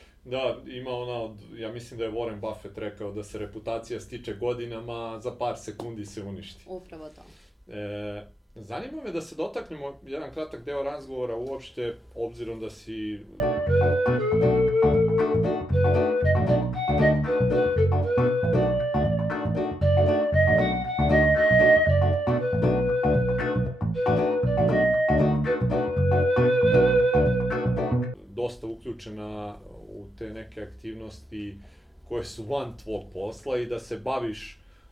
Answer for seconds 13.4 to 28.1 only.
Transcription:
Already playing: D5
13.41 D#3 A3 D4 F#4
13.57 muted picked electric bass stroke
13.66 F#1 B4, muted hollow-body jazz guitar stroke
13.81 D#3 A3 D4 F#4
13.91 muted hollow-body jazz guitar stroke
14.06 B2 D#3 A3 D4 F#4
14.16 A4, muted hollow-body jazz guitar stroke
14.32 A1, muted hollow-body jazz guitar stroke
14.41 B1 D#3 A3 D4 F#4
14.67 muted hollow-body jazz guitar stroke
14.82 D2 D#3 A3 D4 F#4
14.93 A1, muted hollow-body jazz guitar stroke
15.08 muted hollow-body jazz guitar stroke
15.18 D#3 A3 D4 F#4
15.34 A1, muted hollow-body jazz guitar stroke
15.43 D#3 A3 D4 F#4
15.61 muted picked electric bass stroke
15.69 F#1 B4, muted hollow-body jazz guitar stroke
15.84 D#3 A3 D4 F#4
15.94 D#3 A3 D4 F#4
16.20 F#1, muted hollow-body jazz guitar stroke
16.24 D#5
16.35 A1 D#3 A3 D4 F#4
16.46 B1 D#3 A3 D4 F#4 D5
16.62 muted hollow-body jazz guitar stroke
16.73 F#5, muted hollow-body jazz guitar stroke
16.88 D2 D#3 A3 D4 F#4
16.98 D2 D#3 A3 D4 F#4 D#5
17.15 muted hollow-body jazz guitar stroke
17.24 D#3 A3 D4 F#4 B4
17.40 B1, muted hollow-body jazz guitar stroke
17.50 D#3 A3 D4 F#4 B4
17.66 muted picked electric bass stroke
17.76 F#1 A4, muted hollow-body jazz guitar stroke
17.92 D#3 A3 D4 F#4
18.02 B4, muted hollow-body jazz guitar stroke
18.17 B2 D#3 A3 D4 F#4
18.27 muted hollow-body jazz guitar stroke
18.43 A1, muted hollow-body jazz guitar stroke
18.53 B1 D#3 A3 D4 F#4 D5
18.79 muted hollow-body jazz guitar stroke
18.94 D2 D#3 A3 D4 F#4
19.04 A1, muted hollow-body jazz guitar stroke
19.19 muted hollow-body jazz guitar stroke
19.30 D#3 A3 D4 F#4
19.45 A1, muted hollow-body jazz guitar stroke
19.55 D#3 A3 D4 F#4
19.71 muted picked electric bass stroke
19.81 F#1 D5, muted hollow-body jazz guitar stroke
19.97 D#3 A3 D4 F#4
20.06 D#3 A3 D4 F#4
20.32 F#1 D#5, muted hollow-body jazz guitar stroke
20.47 A1 D#3 A3 D4 F#4
20.57 B1 D#3 A3 D4 F#4 F#5
20.73 muted hollow-body jazz guitar stroke
20.84 F#5, muted hollow-body jazz guitar stroke
20.99 D2 D#3 A3 D4 F#4
21.09 D2 D#3 A3 D4 F#4 D#5
21.25 muted hollow-body jazz guitar stroke
21.34 D#3 A3 D4 F#4 D#5
21.51 B1, muted hollow-body jazz guitar stroke
21.59 D#3 A3 D4 F#4
21.76 muted picked electric bass stroke
21.85 F#1 D5, muted hollow-body jazz guitar stroke
22.01 D#3 A3 D4 F#4
22.12 muted hollow-body jazz guitar stroke
22.27 B2 D#3 A3 D4 F#4
22.38 B4, muted hollow-body jazz guitar stroke
22.53 A1, muted hollow-body jazz guitar stroke
22.62 B1 D#3 A3 D4 F#4
22.88 muted hollow-body jazz guitar stroke
23.03 D2 D#3 A3 D4 F#4
23.14 B1, muted hollow-body jazz guitar stroke
23.29 muted hollow-body jazz guitar stroke
23.38 D#3 A3 D4 F#4
23.55 B1, muted hollow-body jazz guitar stroke
23.65 muted hollow-body jazz guitar stroke, muted picked electric bass stroke
23.81 A1, muted hollow-body jazz guitar stroke
23.94 B4
24.06 A1 D#3 A3 D4 F#4
24.16 D#3 A3 D4 F#4
24.42 B1 D5, muted hollow-body jazz guitar stroke
24.57 A1 D#3 A3 D4 F#4
24.68 B1 D#3 A3 D4 F#4 D#5
24.83 muted hollow-body jazz guitar stroke
24.93 muted hollow-body jazz guitar stroke
25.09 D2 D#3 A3 D4 F#4
25.18 D2 D#3 A3 D4 F#4
25.35 muted hollow-body jazz guitar stroke
25.44 D#3 A3 D4 F#4 B4
25.60 B1, muted hollow-body jazz guitar stroke
25.70 D#3 A3 D4 F#4 B4
25.88 muted picked electric bass stroke
25.96 F#1, muted hollow-body jazz guitar stroke
26.11 D#3 A3 D4 F#4
26.22 muted hollow-body jazz guitar stroke
26.36 B2 D#3 A3 D4 F#4
26.46 muted hollow-body jazz guitar stroke
26.61 A1, muted hollow-body jazz guitar stroke
26.72 B1 D#3 A3 D4 F#4
26.98 muted hollow-body jazz guitar stroke
27.14 D2 D#3 A3 D4 F#4
27.25 B1, muted hollow-body jazz guitar stroke
27.40 muted hollow-body jazz guitar stroke
27.50 D#3 A3 D4 F#4
27.66 B1, muted hollow-body jazz guitar stroke
27.76 D#3 A3 D4 F#4
27.92 B2
28.02 muted hollow-body jazz guitar stroke

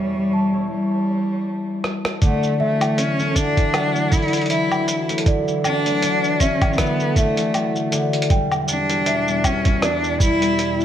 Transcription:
Already playing: E2 B2 E3 G3 B3 E4 C#5 E5 C#6
0.16 G3
0.33 A5
0.53 E4
0.71 G3
1.84 cross-stick
2.05 cross-stick
2.22 D3 E3 F#3 A3, kick, closed hi-hat, shaker
2.43 shaker
2.60 E3 A3 E5
2.81 E3, closed hi-hat, low woodblock, shaker
2.98 C#4, closed hi-hat, shaker
3.19 A3, shaker
3.35 D3 D4, kick, closed hi-hat, shaker
3.57 E3, kick, closed hi-hat, shaker
3.73 F#3 F#5, cross-stick, closed hi-hat, low woodblock, shaker
3.95 A3, shaker
4.12 D3 E4, kick, closed hi-hat, shaker
4.18 closed hi-hat
4.22 closed hi-hat
4.28 closed hi-hat
4.33 closed hi-hat, shaker
4.37 closed hi-hat
4.41 closed hi-hat
4.46 closed hi-hat
4.50 E3 E4 E5, closed hi-hat, shaker
4.72 E3, low woodblock, shaker
4.88 closed hi-hat, shaker
5.09 A3, closed hi-hat, shaker
5.18 closed hi-hat
5.26 D3 D5, kick, closed hi-hat, shaker
5.47 E3, shaker
5.64 F#3 D4, low woodblock, shaker
5.86 A3, closed hi-hat, shaker
6.02 D3, closed hi-hat, shaker
6.24 shaker
6.40 E3 C#4 E5, kick, closed hi-hat, shaker
6.62 E3, kick, closed hi-hat, low woodblock, shaker
6.73 shaker
6.78 B3, kick, cross-stick, closed hi-hat, shaker
6.86 shaker
7.00 A3, shaker
7.16 D3 A3 E5, kick, closed hi-hat, shaker
7.37 E3, closed hi-hat, shaker
7.54 F#3, closed hi-hat, low woodblock, shaker
7.76 A3, shaker
7.92 D3, closed hi-hat, shaker
8.13 closed hi-hat, shaker
8.22 closed hi-hat
8.30 E2 B2 G3 G5, kick, closed hi-hat, shaker
8.52 G3, low woodblock, shaker
8.68 D4, shaker
8.90 E4, closed hi-hat, shaker
9.06 E3 E5, closed hi-hat, shaker
9.27 G3, shaker
9.44 B3 C#4, kick, closed hi-hat, low woodblock, shaker
9.65 E4, kick, closed hi-hat, shaker
9.82 E3 D4 D5, cross-stick, closed hi-hat, shaker
10.04 shaker
10.20 G3 E4, kick, closed hi-hat, shaker
10.41 G3, closed hi-hat, shaker
10.59 closed hi-hat, shaker
10.79 E4, shaker

